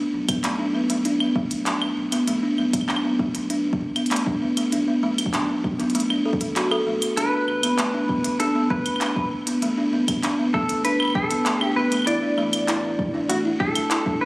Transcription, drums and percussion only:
0.29 kick, closed hi-hat, claves
0.44 clap, closed hi-hat
0.90 closed hi-hat
1.05 closed hi-hat
1.20 claves
1.36 kick
1.51 closed hi-hat
1.66 clap, closed hi-hat
1.82 claves
2.12 closed hi-hat, claves
2.28 closed hi-hat
2.58 claves
2.73 kick, closed hi-hat, claves
2.81 claves
2.89 clap, claves
2.96 claves
3.19 kick
3.35 closed hi-hat
3.50 closed hi-hat
3.73 kick
3.96 closed hi-hat, claves
4.06 closed hi-hat
4.11 clap, closed hi-hat
4.16 closed hi-hat
4.26 kick
4.57 closed hi-hat, claves
4.72 closed hi-hat
5.18 closed hi-hat, claves
5.26 kick
5.34 clap, closed hi-hat
5.64 kick
5.80 closed hi-hat
5.90 closed hi-hat
5.95 closed hi-hat
6.00 closed hi-hat
6.10 claves
6.33 kick
6.41 closed hi-hat
6.56 clap, closed hi-hat
6.71 claves
7.02 closed hi-hat, claves
7.17 closed hi-hat
7.48 claves
7.63 closed hi-hat, claves
7.79 clap, closed hi-hat
8.09 kick
8.24 closed hi-hat
8.40 closed hi-hat
8.70 kick
8.86 closed hi-hat, claves
8.96 claves
9.01 clap, closed hi-hat
9.06 claves
9.16 kick
9.47 closed hi-hat
9.62 closed hi-hat
10.08 kick, closed hi-hat, claves
10.23 clap, closed hi-hat
10.54 kick
10.69 closed hi-hat
10.85 closed hi-hat
11.00 claves
11.03 claves
11.05 claves
11.08 claves
11.10 claves
11.13 kick, claves
11.31 closed hi-hat
11.46 clap, closed hi-hat
11.61 claves
11.92 closed hi-hat, claves
11.94 claves
11.97 claves
11.99 claves
12.02 claves
12.05 closed hi-hat, claves
12.38 claves
12.53 closed hi-hat, claves
12.68 clap, closed hi-hat
12.99 kick
13.30 closed hi-hat
13.60 kick
13.75 closed hi-hat, claves
13.91 clap, closed hi-hat
14.06 kick

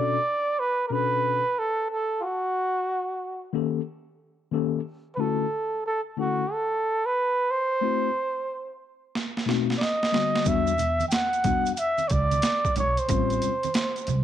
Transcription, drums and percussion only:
9.15 snare
9.37 snare
9.49 snare
9.70 snare
9.81 snare
10.03 snare
10.14 snare
10.35 snare
10.45 kick, closed hi-hat, maracas
10.67 closed hi-hat, maracas
10.78 closed hi-hat, low conga, maracas
11.00 closed hi-hat, high conga, maracas
11.11 snare, closed hi-hat, maracas
11.33 closed hi-hat, maracas
11.44 kick, closed hi-hat, low conga, maracas
11.66 closed hi-hat, maracas
11.77 closed hi-hat, maracas
11.98 closed hi-hat, high conga, maracas
12.10 kick, closed hi-hat, maracas
12.31 closed hi-hat, high conga, maracas
12.42 snare, closed hi-hat, maracas
12.65 kick, maracas
12.76 closed hi-hat, low conga, maracas
12.97 closed hi-hat, maracas
13.09 kick, closed hi-hat, maracas
13.30 closed hi-hat, maracas
13.42 closed hi-hat, low conga, maracas
13.63 closed hi-hat, high conga, maracas
13.74 snare, closed hi-hat, maracas
13.96 closed hi-hat, maracas
14.07 closed hi-hat, low conga, maracas

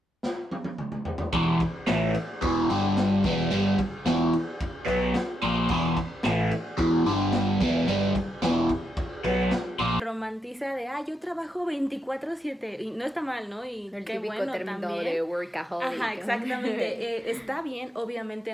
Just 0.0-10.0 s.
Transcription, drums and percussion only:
0.23 snare
0.51 high tom
0.64 high tom
0.78 mid tom
0.92 mid tom
1.05 floor tom
1.18 floor tom
1.32 kick, ride
1.60 kick, ride
1.87 snare, ride
2.14 ride
2.42 kick, ride
2.70 ride
2.97 snare, ride
3.24 kick, ride
3.51 ride
3.78 kick, ride
4.06 snare, ride
4.33 ride
4.60 kick, ride
4.88 ride
5.14 snare, ride
5.42 ride
5.69 kick, crash
5.97 kick, ride
6.23 snare, ride
6.51 ride
6.79 kick, ride
7.06 ride
7.32 snare, ride
7.61 kick, ride
7.88 ride
8.15 kick, ride
8.42 snare, ride
8.69 kick, ride
8.97 kick, ride
9.24 ride
9.51 snare, ride
9.79 ride

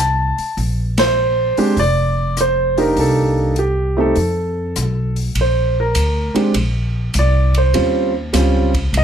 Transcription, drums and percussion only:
0.38 open hi-hat
0.58 open hi-hat
0.98 snare, ride
1.57 open hi-hat
1.77 open hi-hat
2.37 cross-stick, closed hi-hat
2.78 open hi-hat
2.97 open hi-hat
3.56 closed hi-hat
4.16 open hi-hat
4.76 cross-stick, closed hi-hat
5.16 open hi-hat
5.35 ride
5.95 hi-hat pedal, ride
6.35 ride
6.54 ride
7.14 hi-hat pedal, ride
7.54 ride
7.74 ride
8.34 snare, hi-hat pedal, ride
8.74 kick, ride
8.94 ride

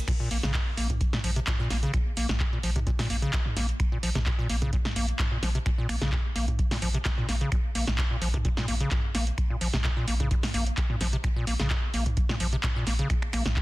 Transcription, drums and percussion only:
0.08 finger snap, kick, closed hi-hat, crash
0.31 open hi-hat
0.43 snare, closed hi-hat, mid tom
0.54 kick, clap
0.77 open hi-hat
0.90 kick, closed hi-hat, mid tom
1.01 kick, closed hi-hat
1.13 snare, mid tom
1.24 open hi-hat
1.36 closed hi-hat
1.47 kick, clap, closed hi-hat, mid tom
1.70 snare, open hi-hat
1.83 closed hi-hat
1.94 finger snap, kick, closed hi-hat
2.17 open hi-hat
2.29 snare, closed hi-hat, mid tom
2.40 kick, clap
2.63 open hi-hat
2.76 kick, closed hi-hat, mid tom
2.87 kick, closed hi-hat
2.99 snare, mid tom, open hi-hat
3.10 open hi-hat
3.22 closed hi-hat
3.33 kick, clap, closed hi-hat
3.46 mid tom
3.57 snare, open hi-hat
3.69 closed hi-hat
3.80 finger snap, kick, closed hi-hat
4.03 open hi-hat
4.15 snare, closed hi-hat, mid tom
4.26 kick, clap
4.49 open hi-hat
4.62 kick, closed hi-hat, mid tom
4.73 kick, closed hi-hat
4.85 snare, mid tom
4.96 open hi-hat
5.08 closed hi-hat
5.19 kick, clap, closed hi-hat, mid tom
5.43 snare, open hi-hat
5.55 closed hi-hat
5.66 finger snap, kick, closed hi-hat
5.89 finger snap, open hi-hat
6.02 snare, closed hi-hat, mid tom
6.12 kick, clap
6.36 open hi-hat
6.48 kick, closed hi-hat, mid tom
6.59 kick, closed hi-hat
6.71 snare, mid tom, open hi-hat
6.82 open hi-hat
6.94 closed hi-hat
7.05 kick, snare, clap, closed hi-hat
7.18 mid tom
7.29 snare, open hi-hat
7.41 closed hi-hat
7.52 finger snap, kick, closed hi-hat
7.75 open hi-hat
7.87 snare, closed hi-hat, mid tom
7.98 kick, clap
8.22 open hi-hat
8.34 kick, closed hi-hat, mid tom
8.45 kick, closed hi-hat
8.57 snare, mid tom
8.68 open hi-hat
8.80 closed hi-hat
8.91 kick, clap, closed hi-hat, mid tom
9.15 snare, open hi-hat
9.27 closed hi-hat
9.38 finger snap, kick, closed hi-hat
9.61 open hi-hat
9.74 snare, closed hi-hat, mid tom
9.84 kick, clap
10.08 open hi-hat
10.20 kick, closed hi-hat, mid tom
10.31 kick, closed hi-hat
10.43 snare, mid tom, open hi-hat
10.54 open hi-hat
10.67 closed hi-hat
10.77 kick, clap, closed hi-hat
10.90 mid tom
11.01 snare, open hi-hat
11.13 closed hi-hat
11.24 finger snap, kick, closed hi-hat
11.47 open hi-hat
11.60 snare, closed hi-hat, mid tom
11.70 kick, clap
11.94 open hi-hat
12.06 kick, closed hi-hat, mid tom
12.17 kick, closed hi-hat
12.29 snare, mid tom
12.40 open hi-hat
12.53 closed hi-hat
12.63 kick, clap, closed hi-hat, mid tom
12.87 snare, open hi-hat
12.99 closed hi-hat
13.10 finger snap, kick, closed hi-hat
13.22 finger snap
13.33 finger snap, open hi-hat
13.46 snare, closed hi-hat, mid tom
13.56 kick, clap

